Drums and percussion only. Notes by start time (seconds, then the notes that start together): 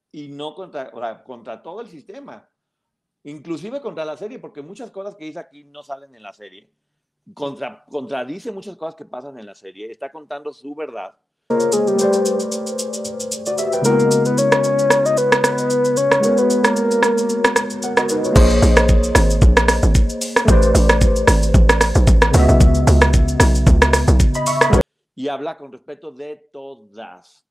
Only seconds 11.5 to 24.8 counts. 11.60 shaker
11.72 shaker
11.87 shaker
11.99 shaker
12.13 shaker
12.26 shaker
12.40 shaker
12.52 shaker
12.67 shaker
12.79 shaker
12.93 shaker
13.05 shaker
13.20 shaker
13.32 shaker
13.46 shaker
13.58 shaker
13.72 shaker
13.84 shaker
14.00 shaker
14.11 shaker
14.25 shaker
14.38 shaker
14.52 cross-stick, shaker
14.64 shaker
14.79 shaker
14.90 cross-stick, shaker
15.06 shaker
15.17 shaker
15.32 cross-stick, shaker
15.44 cross-stick, shaker
15.58 shaker
15.70 shaker
15.85 shaker
15.97 shaker
16.12 cross-stick, shaker
16.23 shaker
16.37 shaker
16.50 shaker
16.64 cross-stick, shaker
16.76 shaker
16.91 shaker
17.03 cross-stick, shaker
17.18 shaker
17.29 shaker
17.45 cross-stick, shaker
17.56 cross-stick, shaker
17.70 shaker
17.82 shaker
17.97 cross-stick, shaker
18.09 shaker
18.24 shaker
18.36 kick, crash, shaker
18.50 shaker
18.62 open hi-hat, shaker
18.77 cross-stick, shaker
18.89 kick, shaker
19.03 shaker
19.15 cross-stick, open hi-hat, shaker
19.30 shaker
19.42 kick, shaker
19.57 cross-stick, shaker
19.68 cross-stick, open hi-hat, shaker
19.83 shaker
19.95 kick, shaker
20.09 shaker
20.21 open hi-hat, shaker
20.36 cross-stick, shaker
20.48 kick, shaker
20.62 shaker
20.75 open hi-hat, shaker
20.89 cross-stick, shaker
21.01 kick, shaker
21.16 shaker
21.27 cross-stick, open hi-hat, shaker
21.43 shaker
21.54 kick, shaker
21.69 cross-stick, shaker
21.81 cross-stick, open hi-hat, shaker
21.95 shaker
22.07 kick, shaker
22.22 cross-stick, shaker
22.34 open hi-hat, shaker
22.49 shaker
22.60 kick, shaker
22.75 shaker
22.87 open hi-hat, shaker
23.01 cross-stick, shaker
23.13 kick, shaker
23.28 shaker
23.40 cross-stick, open hi-hat, shaker
23.55 shaker
23.67 kick, shaker
23.82 cross-stick, shaker
23.93 cross-stick, open hi-hat, shaker
24.08 shaker
24.20 kick, shaker
24.34 shaker
24.46 open hi-hat, shaker
24.61 cross-stick, shaker
24.73 kick, shaker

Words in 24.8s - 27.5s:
y habla con respeto de todas.